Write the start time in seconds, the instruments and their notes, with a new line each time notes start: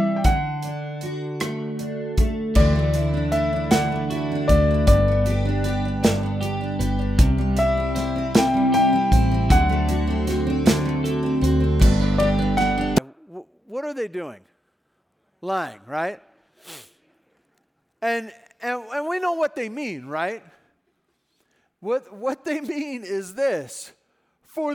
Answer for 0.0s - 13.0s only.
Already playing: steel-string acoustic guitar C3 E3 G3 C4 E4, grand piano E5
0.16 grand piano G5
0.24 steel-string acoustic guitar D3, grand piano F#5, kick, closed hi-hat
0.62 steel-string acoustic guitar D4, closed hi-hat
1.01 steel-string acoustic guitar F#4, closed hi-hat
1.40 steel-string acoustic guitar A3, cross-stick, closed hi-hat
1.79 steel-string acoustic guitar D4, closed hi-hat
2.18 steel-string acoustic guitar A3, kick, closed hi-hat
2.55 fingered electric bass D2, steel-string acoustic guitar D3, clean electric guitar E3, grand piano D5, kick, crash
2.76 steel-string acoustic guitar A3
2.94 clean electric guitar D4, steel-string acoustic guitar E4, closed hi-hat
3.14 steel-string acoustic guitar D4
3.32 clean electric guitar A3, steel-string acoustic guitar E4, grand piano E5, closed hi-hat
3.53 steel-string acoustic guitar D4
3.71 steel-string acoustic guitar D3, clean electric guitar D4, grand piano F#5, snare, closed hi-hat
3.92 steel-string acoustic guitar A3
4.10 steel-string acoustic guitar E4, clean electric guitar F#4, closed hi-hat
4.32 steel-string acoustic guitar D4
4.48 fingered electric bass D2, clean electric guitar A3, steel-string acoustic guitar E4, grand piano D5, kick, closed hi-hat
4.71 steel-string acoustic guitar D4
4.87 fingered electric bass G1, steel-string acoustic guitar G2, clean electric guitar B3, grand piano D5, kick, closed hi-hat
5.08 steel-string acoustic guitar B3
5.26 clean electric guitar D4, steel-string acoustic guitar G4, closed hi-hat
5.45 steel-string acoustic guitar D4
5.64 clean electric guitar B3, steel-string acoustic guitar G4, closed hi-hat
5.85 steel-string acoustic guitar D4
6.03 steel-string acoustic guitar G2, clean electric guitar D4, snare, closed hi-hat
6.23 steel-string acoustic guitar B3
6.41 clean electric guitar G4, steel-string acoustic guitar G4, closed hi-hat
6.61 steel-string acoustic guitar D4
6.79 fingered electric bass G1, clean electric guitar B3, steel-string acoustic guitar G4, closed hi-hat
6.99 steel-string acoustic guitar D4
7.18 fingered electric bass C2, steel-string acoustic guitar C3, clean electric guitar G3, kick, closed hi-hat
7.38 steel-string acoustic guitar G3
7.57 clean electric guitar E4, steel-string acoustic guitar E4, grand piano E5, closed hi-hat
7.77 steel-string acoustic guitar C4
7.95 clean electric guitar C4, steel-string acoustic guitar E4, snare, closed hi-hat
8.16 steel-string acoustic guitar C4
8.35 steel-string acoustic guitar C3, clean electric guitar E4, grand piano G5, snare, closed hi-hat
8.54 steel-string acoustic guitar G3
8.72 steel-string acoustic guitar E4, clean electric guitar G4, grand piano G5, closed hi-hat
8.93 steel-string acoustic guitar C4
9.12 fingered electric bass A1, clean electric guitar C4, steel-string acoustic guitar E4, kick, closed hi-hat
9.31 steel-string acoustic guitar C4
9.49 fingered electric bass D2, steel-string acoustic guitar D3, clean electric guitar F#3, grand piano F#5, kick, closed hi-hat
9.69 steel-string acoustic guitar A3
9.88 clean electric guitar D4, steel-string acoustic guitar F#4, closed hi-hat
10.07 steel-string acoustic guitar C4
10.27 clean electric guitar C4, steel-string acoustic guitar F#4, snare, closed hi-hat
10.47 steel-string acoustic guitar C4
10.65 steel-string acoustic guitar D3, clean electric guitar D4, snare, closed hi-hat
10.85 steel-string acoustic guitar A3
11.04 steel-string acoustic guitar F#4, clean electric guitar A4, closed hi-hat
11.23 steel-string acoustic guitar C4
11.41 fingered electric bass D2, clean electric guitar C4, steel-string acoustic guitar F#4, closed hi-hat
11.60 steel-string acoustic guitar C4
11.79 fingered electric bass G1, steel-string acoustic guitar G2, clean electric guitar B3, kick, crash
11.99 clean electric guitar B3, steel-string acoustic guitar D4
12.18 steel-string acoustic guitar G4, clean electric guitar G4, grand piano D5, ride
12.39 clean electric guitar B3, steel-string acoustic guitar D4
12.57 steel-string acoustic guitar B3, clean electric guitar D4, grand piano F#5, snare, ride
12.78 steel-string acoustic guitar D4, clean electric guitar G4